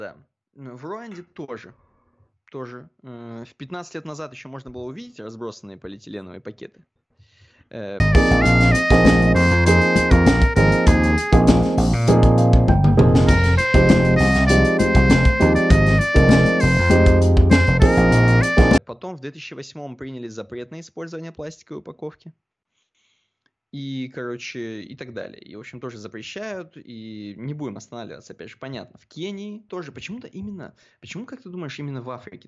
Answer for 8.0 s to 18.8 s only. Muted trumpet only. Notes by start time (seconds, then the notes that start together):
Already playing: D#5
8.13 D5
8.42 F5
8.72 D#5
9.35 C5
9.66 C5
10.11 A#4
10.56 A#4
10.87 G#4
13.27 A#4
13.58 C5
14.16 D#5
14.47 D5
14.79 C5
15.55 D5
15.70 D#5
15.99 D5
16.61 C5
17.51 C5
17.80 A#4
18.42 D5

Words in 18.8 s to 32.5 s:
потом в 2008 приняли запрет на использование пластиковой упаковки. И, короче, и так далее. И, в общем, тоже запрещают, и не будем останавливаться, опять же, понятно. В Кении тоже. Почему-то именно... Почему, как ты думаешь, именно в Африке